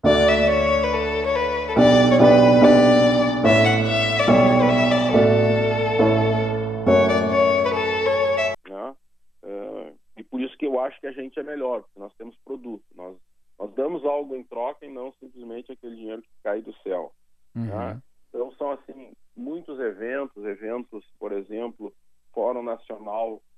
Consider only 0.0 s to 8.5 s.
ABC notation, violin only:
X:1
M:4/4
L:1/16
Q:1/4=141
K:D
V:1 name="Violin"
d2 e2 c3 B A3 c B3 A | d3 c B4 d6 z2 | e2 f2 e3 d c3 B e2 d2 | A12 z4 |
[K:F#m] c2 d2 c3 B A3 c3 e2 |]